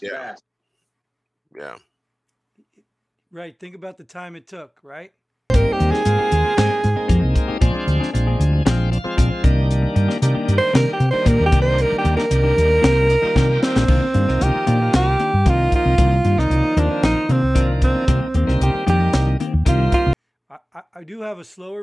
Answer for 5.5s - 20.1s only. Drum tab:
CC |----------------|----------------|----------------|----------------|
HH |x-x-x-x-x-x-x-x-|x-x-x-x-x-x-x-x-|x-x-x-x-x-x-x-x-|x-x-x-x-x-x-----|
SD |---o----o-------|---o----o-------|---o----o-------|---o----o---o-oo|
BD |o-----------o-o-|o-----------o-o-|------------o-o-|------------o---|

CC |x---------------|----------------|----------------|
HH |--x-x-x-x-x-x-x-|x-x-x-x-x-x-x-x-|x-x-x-x-x-x-x-x-|
SD |---o----o-------|---o----o-------|---o----o-------|
BD |o-----------o-o-|o-----------o-o-|o-----------o-o-|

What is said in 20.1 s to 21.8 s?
I, I, I do have a slower